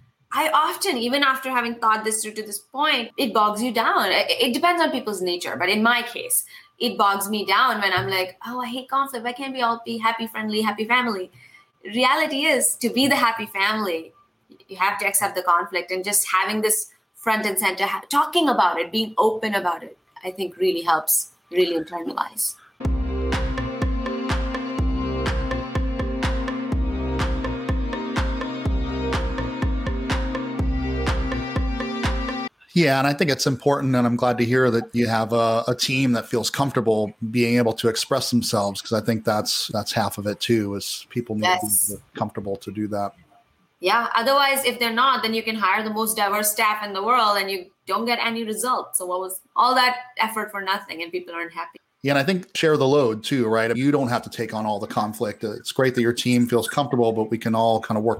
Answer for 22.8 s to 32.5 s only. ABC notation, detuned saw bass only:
X:1
M:4/4
L:1/8
Q:"Swing 16ths" 1/4=124
K:Cm
V:1 name="Detuned saw bass" clef=bass
C,,3 B,,, z4 | C,,3 B,,, z4 | C,,3 B,,, z4 | C,,3 B,,, z4 |
C,,3 B,,, z4 |]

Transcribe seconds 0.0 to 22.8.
I often, even after having thought this through to this point, it bogs you down. It depends on people's nature, but in my case, it bogs me down when I'm like, oh, I hate conflict. Why can't we all be happy, friendly, happy family? Reality is to be the happy family, you have to accept the conflict and just having this front and center, talking about it, being open about it, I think really helps really internalize.